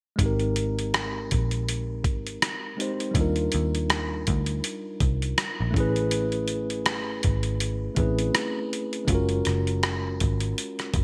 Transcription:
0.16 G#1 G#3 C4, kick, closed hi-hat
0.21 D#4 G4
0.26 A#4
0.40 closed hi-hat
0.56 closed hi-hat
0.79 closed hi-hat
0.94 cross-stick, closed hi-hat
1.31 A#1, kick, closed hi-hat
1.51 closed hi-hat
1.69 closed hi-hat
2.04 G#1, kick, closed hi-hat
2.27 closed hi-hat
2.42 cross-stick, closed hi-hat
2.77 G#3 C4 D#4 G4, closed hi-hat
2.82 C5
3.00 closed hi-hat
3.11 G3 D4, kick, closed hi-hat
3.16 D#2 D#4 F4
3.21 A#4
3.36 closed hi-hat
3.52 D#2, closed hi-hat
3.75 closed hi-hat
3.90 cross-stick, closed hi-hat
4.27 D2, kick, closed hi-hat
4.46 closed hi-hat
4.64 closed hi-hat
5.00 C2, kick, closed hi-hat
5.22 closed hi-hat
5.38 cross-stick, closed hi-hat
5.61 A#1
5.71 A3 C#4, kick
5.75 A1 E4 G#4, closed hi-hat
5.80 B4
5.96 closed hi-hat
6.11 closed hi-hat
6.32 closed hi-hat
6.48 closed hi-hat
6.70 closed hi-hat
6.86 cross-stick, closed hi-hat
7.23 G#1, kick, closed hi-hat
7.43 closed hi-hat
7.60 closed hi-hat
7.95 A1 A3 C4 E4 G#4, kick, closed hi-hat
8.00 C#4 B4
8.19 closed hi-hat
8.35 cross-stick, closed hi-hat
8.73 closed hi-hat
8.93 closed hi-hat
9.05 G#3 C#4, kick, closed hi-hat
9.09 F#1 F4 F#4
9.15 A#4
9.29 closed hi-hat
9.45 F#1, cross-stick, closed hi-hat
9.67 closed hi-hat
9.83 cross-stick, closed hi-hat
10.20 G#1, kick, closed hi-hat
10.40 closed hi-hat
10.58 closed hi-hat
10.79 cross-stick, closed hi-hat
10.94 F#1, kick, closed hi-hat

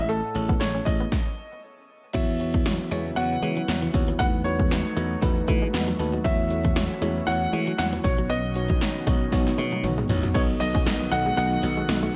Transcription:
Already playing: A1 A2 A3 E4 G#4 C#5
0.00 E5
0.09 A3 A4, closed hi-hat
0.34 A1 A3 E4 G#4 C#5, muted clean electric guitar stroke, closed hi-hat
0.49 B3, kick
0.60 A1 A3 E4 G#4 C#5, snare, closed hi-hat
0.75 C#4
0.85 A1 A3 E4 G#4 C#5 D#5, muted clean electric guitar stroke, kick, closed hi-hat
1.00 B3
1.12 kick, snare
2.13 E2 C#3 E3 F#3 B3 E4 F#4 C#5 E5, kick, closed hi-hat, crash
2.40 B3 E4 F#4 C#5, muted clean electric guitar stroke, closed hi-hat
2.54 E3, kick
2.65 B3 E4 F#4 C#5, snare, closed hi-hat
2.91 E2 G#3 B3 E4 F#4 C#5, closed hi-hat
3.16 E2 B3 E4 F#4 C#5 F#5, muted clean electric guitar stroke, closed hi-hat
3.42 E3 G#3 B3 E4 F#4 C#5, closed hi-hat
3.57 F#3
3.68 E2 B3 E4 F#4 C#5, snare, closed hi-hat
3.82 E3
3.93 D#2 B3 E4 F#4 C#5, muted clean electric guitar stroke, kick, open hi-hat
4.08 E3
4.19 E2 E3 F#3 A3 B3 D#4 F#4 B4 F#5, kick, closed hi-hat
4.44 A3 D#4 F#4 B4 C#5, muted clean electric guitar stroke, closed hi-hat
4.59 G#3, kick
4.70 A3 D#4 F#4 B4, snare, closed hi-hat
4.96 E2 A3 D#4 F#4 B4, closed hi-hat
5.21 E2 A3 D#4 F#4 B4, muted clean electric guitar stroke, kick, closed hi-hat
5.47 E3 A3 D#4 F#4 B4, kick, closed hi-hat
5.62 G#3
5.73 E2 A3 D#4 F#4 B4 F#5, snare, closed hi-hat
5.88 F#3
5.99 D#2 A3 D#4 F#4 B4 A5, muted clean electric guitar stroke, open hi-hat
6.14 F#3
6.24 E2 E3 F#3 A3 C#4 E4 F#4 C#5 E5, kick, closed hi-hat
6.50 A3 E4 F#4 C#5, muted clean electric guitar stroke, closed hi-hat
6.65 E3, kick
6.76 A3 E4 F#4 C#5, snare, closed hi-hat
7.01 E2 G#3 A3 E4 F#4 C#5, closed hi-hat
7.27 E2 A3 E4 F#4 C#5 F#5, muted clean electric guitar stroke, closed hi-hat
7.53 E3 G#3 A3 E4 F#4 C#5, closed hi-hat
7.67 F#3
7.78 E2 A3 E4 F#4 C#5 F#5, snare, closed hi-hat
7.93 E3
8.04 B1 B2 D#3 B3 C#4 D#4 F#4 C#5, muted clean electric guitar stroke, kick, open hi-hat
8.18 F#3
8.29 B3 D#5, closed hi-hat
8.55 B3 D#4 F#4 C#5, muted clean electric guitar stroke, closed hi-hat
8.70 F#3, kick
8.81 B3 D#4 F#4 C#5, snare, closed hi-hat, tambourine
9.06 B1 G#3 B3 D#4 F#4 C#5, kick, closed hi-hat
9.32 B1 B3 D#4 F#4 C#5, muted clean electric guitar stroke, kick, snare, closed hi-hat
9.47 snare
9.58 B2 G#3 B3 D#4 F#4 C#5, closed hi-hat, high tom
9.72 F#3, high tom
9.83 B1 B3 D#4 F#4 C#5, closed hi-hat, mid tom
9.98 G#3, mid tom
10.09 A1 B3 D#4 F#4 C#5, muted clean electric guitar stroke, floor tom, open hi-hat
10.23 F#3, floor tom
10.34 B1 B2 D#3 F#3 A3 B3 D#4 F#4 A4 C#5 D#5, kick, closed hi-hat, crash
10.60 B1 B3 D#4 F#4 A4 D#5, muted clean electric guitar stroke, closed hi-hat
10.75 C#4, kick
10.85 B1 B3 D#4 F#4 A4 D#5, snare, closed hi-hat, tambourine
11.00 muted clean electric guitar stroke
11.11 B1 B3 D#4 F#4 A4 D#5 F#5, closed hi-hat
11.26 G#3
11.37 B1 B3 D#4 F#4 A4 D#5 F#5, muted clean electric guitar stroke, closed hi-hat
11.62 B1 F#3 B3 D#4 F#4 A4 D#5, closed hi-hat
11.77 G#3
11.88 B1 B3 D#4 F#4 A4 D#5, snare, closed hi-hat, tambourine
12.03 A3

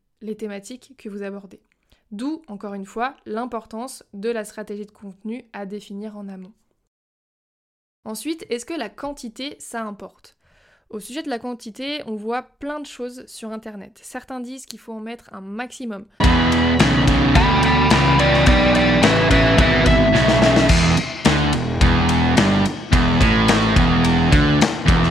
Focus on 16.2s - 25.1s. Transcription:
Already playing: B5
16.23 E2 B2, kick, ride
16.52 ride
16.79 B1 E2 C#3, snare, ride
17.07 E2 C#3, kick, ride
17.34 D2 E2 B2 G5 B5, kick, ride
17.63 G5 B5, ride
17.90 C#2 E2 C#3 G5 B5, snare, ride
18.19 E2 C#3 D5 G5, ride
18.34 snare
18.46 B1 E2 B2 D5 G5, kick, ride
18.75 D5 G5, ride
19.02 A1 E2 C#3 B4 E5, snare, ride
19.30 E2 C#3 B4 E5, kick, ride
19.57 G#1 E2 B2 B4, kick, ride
19.62 E5
19.86 E5, kick, ride
20.13 B1 E2 C#3, snare
20.28 snare
20.41 E2 C#3, snare
20.56 snare
20.68 E1 E2, kick, crash
20.97 muted overdriven electric guitar stroke, muted picked electric bass stroke, ride
21.25 D2 D3, snare, ride
21.53 E1 E2, ride
21.81 E1 E2, kick, ride
22.09 ride
22.36 G1 G2, snare, ride
22.65 ride
22.91 E1 E2, kick, ride
23.19 A1 A2, kick, ride
23.48 snare, ride
23.75 E1 E2, kick, ride
24.04 ride
24.31 D2 D3, kick, ride
24.59 muted overdriven electric guitar stroke, muted picked electric bass stroke, snare, ride
24.85 E1 E2, kick, ride
25.03 snare

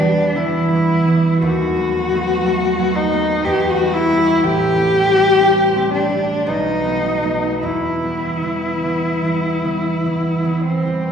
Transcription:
Already playing: E2 D4
0.01 E3 G3 B3
0.36 E3 G3 B3 E4
0.71 E3 G3
0.75 B3
1.07 E3 G3 B3
1.42 D#2 F#4
1.76 F#3 A3 B3
2.11 F#3 A3 B3
2.43 F#3 A3
2.48 B3
2.79 F#3 A3 B3
2.96 D#4
3.12 F#3 A3 B3
3.45 E2 G4
3.70 F#4
3.79 G3 B3
3.94 E4
4.11 G3 B3
4.43 A1 G4
4.76 G3 A3 C4
5.09 G3 A3 C4
5.42 G3 A3 C4
5.75 G3 A3 C4
5.94 D4
6.09 G3 A3 C4
6.47 B1 D#4
6.84 F#3 A3 B3
7.23 F#3 A3 B3
7.62 E2 E4
8.03 E3 G3 B3
8.43 E3 G3 B3
8.82 E3 G3 B3
9.24 E3 G3 B3
9.64 E3 G3 B3
10.05 E3 G3 B3
10.44 E3 G3 B3
10.65 C4
10.83 E3 G3
10.87 B3

